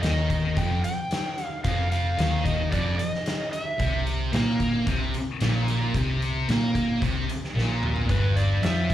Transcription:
0.02 D#2 D#3 D#5, snare, closed hi-hat
0.30 kick, closed hi-hat
0.56 F1 F2 G5, kick, closed hi-hat
0.84 G5, closed hi-hat
1.11 snare, closed hi-hat
1.38 closed hi-hat
1.44 F5
1.64 F1 F2 F5, kick, closed hi-hat
1.92 F5, closed hi-hat
2.18 D#2 D#3, snare, closed hi-hat
2.45 D#5, kick, closed hi-hat
2.71 F1 F2 D5, kick, closed hi-hat
2.99 D#5, closed hi-hat
3.15 snare
3.26 snare, closed hi-hat
3.52 E5, closed hi-hat
3.79 C2 C3, kick, closed hi-hat
4.07 closed hi-hat
4.32 A#2 A#3, snare, closed hi-hat
4.60 kick, closed hi-hat
4.86 C2 C3, kick, closed hi-hat
5.14 closed hi-hat
5.40 A#1 A#2, snare, closed hi-hat
5.68 closed hi-hat
5.94 C2 C3, kick, closed hi-hat
6.22 closed hi-hat
6.48 A#2 A#3, snare, closed hi-hat
6.75 kick, closed hi-hat
7.01 C2 C3, kick, closed hi-hat
7.29 closed hi-hat
7.44 snare
7.54 A#1 A#2
7.58 snare
7.83 mid tom
7.96 floor tom
8.08 G1 G2 B4, kick, closed hi-hat
8.36 D5, closed hi-hat
8.62 F2 F3 E5, snare, closed hi-hat
8.90 kick, closed hi-hat

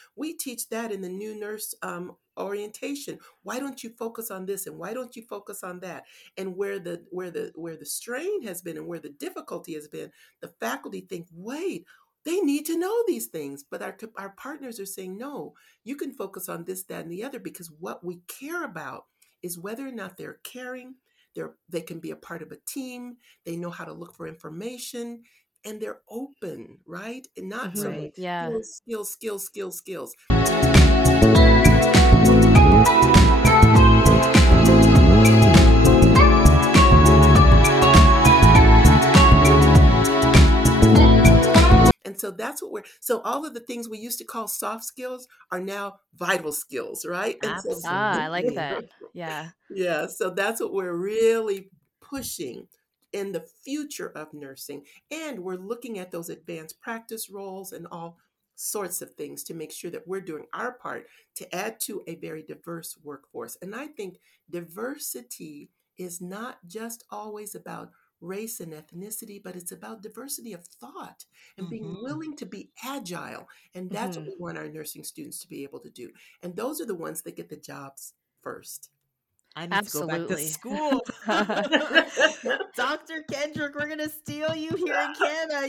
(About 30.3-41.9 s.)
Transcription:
Already playing: E3 A3 C#4 E4 F#4 G#4 E5 G#5 E6
30.31 A1
30.46 shaker
30.63 high conga, shaker
30.75 D2, kick, snare, claves, shaker
31.05 high conga, shaker
31.22 A2, shaker
31.32 C3 A3 C4 E4, kick, shaker
31.37 F#4 B4
31.65 A1, high conga, claves, shaker
31.82 shaker
31.94 F#4, kick, snare, shaker
32.12 A1, high conga, low conga
32.22 A3 C4 E4, shaker
32.27 F#4 B4
32.42 shaker
32.55 G#4, kick, high conga, claves, shaker
32.72 A2, low conga
32.85 B4, shaker
33.02 high conga, shaker
33.15 A1, kick, snare, shaker
33.45 A4, high conga, claves, shaker
33.62 A2, low conga, shaker
33.72 A3 C4 E4 G#4, kick, shaker
33.76 F#4 C5
34.05 A1, high conga, shaker
34.23 shaker
34.35 kick, snare, claves, shaker
34.51 A1, high conga, low conga
34.63 A3 C4 E4 F#4, shaker
34.68 C5
34.83 shaker
34.95 kick, high conga, shaker
35.13 A2
35.25 claves, shaker
35.42 high conga, shaker
35.53 A1 A3 C4 E4 F#4 C5, kick, snare, shaker
35.84 A3 C4 E4 F#4 C5, high conga, shaker
36.02 A1, shaker
36.13 C#3 A3 E4 F#4 D5 G#5, kick, shaker
36.18 G#4
36.45 D2, high conga, shaker
36.63 shaker
36.75 C#5, kick, snare, claves, shaker
36.92 D2, high conga, low conga
37.02 C#3 A3 E4
37.06 F#4 G#4, shaker
37.23 shaker
37.35 D5, kick, high conga, shaker
37.52 A1, low conga
37.64 claves, shaker
37.82 C#5, high conga, shaker
37.95 D2, kick, snare, shaker
38.25 B4, high conga, shaker
38.42 A1, low conga, shaker
38.52 A3 C#4 E4 A4, kick, claves, shaker
38.57 F#4 G#5
38.85 D2, high conga, shaker
39.02 shaker
39.15 C#5, kick, snare, shaker
39.32 D2, high conga, low conga
39.42 A3 C#4 E4, claves, shaker
39.46 F#4 G#4
39.62 shaker
39.75 kick, high conga, shaker
39.92 A1
40.05 shaker
40.22 high conga, shaker
40.35 D2, kick, snare, claves, shaker
40.65 high conga, shaker
40.82 A2, shaker
40.92 C3 A3 C4 E4 F#4, kick, shaker
40.96 F#4 B4
41.24 A1, high conga, claves, shaker
41.43 shaker
41.55 F#4, kick, snare, shaker
41.71 A1, high conga, low conga
41.81 A3 C4 E4
41.86 F#4 B4, shaker

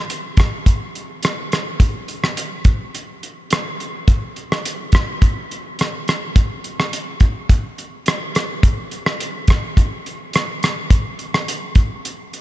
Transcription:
0.10 closed hi-hat
0.37 kick, cross-stick, closed hi-hat
0.66 kick, closed hi-hat
0.95 closed hi-hat
1.23 cross-stick, closed hi-hat
1.52 cross-stick, closed hi-hat
1.80 kick, closed hi-hat
2.08 closed hi-hat
2.24 cross-stick
2.37 closed hi-hat
2.64 kick, closed hi-hat
2.95 closed hi-hat
3.23 closed hi-hat
3.50 cross-stick, closed hi-hat
3.80 closed hi-hat
4.08 kick, closed hi-hat
4.36 closed hi-hat
4.52 cross-stick
4.65 closed hi-hat
4.92 kick, cross-stick, closed hi-hat
5.22 kick, closed hi-hat
5.51 closed hi-hat
5.79 cross-stick, closed hi-hat
6.08 cross-stick, closed hi-hat
6.36 kick, closed hi-hat
6.64 closed hi-hat
6.80 cross-stick
6.93 closed hi-hat
7.20 kick, closed hi-hat
7.49 kick, closed hi-hat
7.78 closed hi-hat
8.06 cross-stick, closed hi-hat
8.35 cross-stick, closed hi-hat
8.63 kick, closed hi-hat
8.91 closed hi-hat
9.06 cross-stick
9.20 closed hi-hat
9.47 kick, cross-stick, closed hi-hat
9.77 kick, closed hi-hat
10.06 closed hi-hat
10.33 cross-stick, closed hi-hat
10.63 cross-stick, closed hi-hat
10.90 kick, closed hi-hat
11.19 closed hi-hat
11.34 cross-stick
11.48 closed hi-hat
11.75 kick, closed hi-hat
12.05 closed hi-hat
12.33 closed hi-hat

